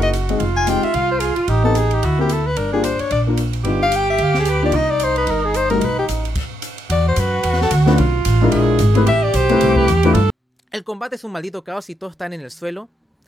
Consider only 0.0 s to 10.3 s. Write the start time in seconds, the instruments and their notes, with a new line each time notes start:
Already playing: upright bass F#1, grand piano A#3 D#4 E4 G#4, alto saxophone F#4
0.02 soprano saxophone D#5, ride
0.13 hi-hat pedal, ride
0.29 grand piano G#3 C4 D#4 G#4, ride
0.39 upright bass F1, alto saxophone F4, ride
0.57 soprano saxophone G#5
0.67 grand piano G#3 C4 D#4 G4, soprano saxophone G5, hi-hat pedal, ride
0.83 soprano saxophone E5, ride
0.94 upright bass C2, soprano saxophone F5, ride
1.11 soprano saxophone C5
1.20 soprano saxophone G#4, hi-hat pedal, ride
1.36 soprano saxophone F4, muted upright bass stroke, ride
1.48 upright bass A1, alto saxophone D#4, soprano saxophone G4, ride
1.64 grand piano B3 C4 D#4 G4, soprano saxophone A4
1.75 soprano saxophone G#4, hi-hat pedal, ride
1.91 soprano saxophone G4, ride
2.03 upright bass D2, alto saxophone E4, soprano saxophone F#4, ride
2.18 grand piano A#3 C4 F#4 A#4, soprano saxophone G4
2.29 hi-hat pedal, ride
2.33 soprano saxophone A4
2.47 soprano saxophone B4
2.56 upright bass G1, alto saxophone D4, soprano saxophone A#4, ride
2.73 grand piano A#3 D4 F4 G4, soprano saxophone G#4
2.84 soprano saxophone C5, hi-hat pedal, ride
2.99 soprano saxophone C#5, muted upright bass stroke, ride
3.11 upright bass A#1, soprano saxophone D5, ride
3.27 grand piano A#3 D4 F4 A#4
3.37 hi-hat pedal, ride
3.53 ride
3.64 upright bass G1, grand piano B3 D4 D#4 F4, alto saxophone G4, ride
3.83 soprano saxophone F5
3.92 hi-hat pedal, ride
3.96 soprano saxophone G5
4.10 soprano saxophone E5
4.18 upright bass D2, ride
4.24 soprano saxophone F5
4.34 snare
4.39 soprano saxophone G#4
4.45 hi-hat pedal, ride
4.49 soprano saxophone B4
4.62 grand piano A#3 D4 D#4 F4, soprano saxophone D5
4.72 upright bass C2, alto saxophone D#4, soprano saxophone D#5, ride
4.90 soprano saxophone D5
5.00 hi-hat pedal, ride
5.04 soprano saxophone C5
5.16 soprano saxophone B4, ride
5.27 upright bass G1, soprano saxophone A#4, ride
5.45 soprano saxophone G#4
5.54 soprano saxophone C5, hi-hat pedal, ride
5.70 grand piano G3 A3 D#4 F#4, soprano saxophone A#4, ride
5.80 upright bass B1, alto saxophone D#4, ride
5.85 soprano saxophone B4
5.99 soprano saxophone G4
6.08 upright bass A1, hi-hat pedal, ride
6.25 ride
6.35 kick, crash, ride
6.62 hi-hat pedal, ride
6.78 ride
6.90 upright bass E2, alto saxophone F#4, soprano saxophone D5, ride
7.08 soprano saxophone C5
7.16 upright bass F#2, soprano saxophone B4, hi-hat pedal, ride
7.43 upright bass E2, ride
7.53 snare
7.61 soprano saxophone A4, snare
7.71 upright bass D2, hi-hat pedal, ride
7.86 grand piano A3 C#4 D4 F4 B4, snare
7.98 upright bass B1, alto saxophone F4, ride
8.25 upright bass A1, hi-hat pedal, ride
8.41 grand piano G#3 D4 E4 F4 A#4
8.52 upright bass A#1, alto saxophone G#4, ride
8.79 upright bass G#1, hi-hat pedal, ride
8.95 grand piano A3 C4 E4 G4 B4, ride
9.06 upright bass A1, alto saxophone G4, soprano saxophone E5, ride
9.23 soprano saxophone D5
9.34 upright bass B1, soprano saxophone C5, hi-hat pedal, ride
9.49 grand piano A3 C4 E4 G4 B4, ride
9.61 upright bass C2, ride
9.76 soprano saxophone B4, kick
9.88 upright bass E2, hi-hat pedal, ride
10.03 grand piano A3 D4 E4 F4 B4, ride
10.14 upright bass G2, alto saxophone A4, ride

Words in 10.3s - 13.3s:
El combate es un maldito caos y todos están en el suelo.